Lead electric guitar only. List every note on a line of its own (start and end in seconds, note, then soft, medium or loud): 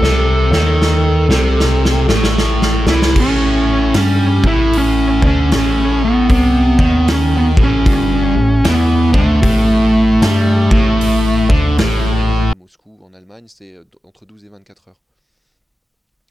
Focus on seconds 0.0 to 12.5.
0.00 2.36 A4 medium
2.89 3.19 E4 loud
3.19 3.93 C#4 loud
3.97 4.47 C#4 medium
4.46 4.75 E4 medium
4.77 5.25 C#4 medium
5.26 5.99 C#4 medium
6.04 7.06 B3 medium
7.11 7.37 C#4 medium
7.37 7.44 B3 medium
7.63 8.63 C#4 medium
8.69 9.13 B3 medium
9.17 11.47 A3 medium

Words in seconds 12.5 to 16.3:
Moscou, en Allemagne, c'est euh, entre 12 et 24 heures.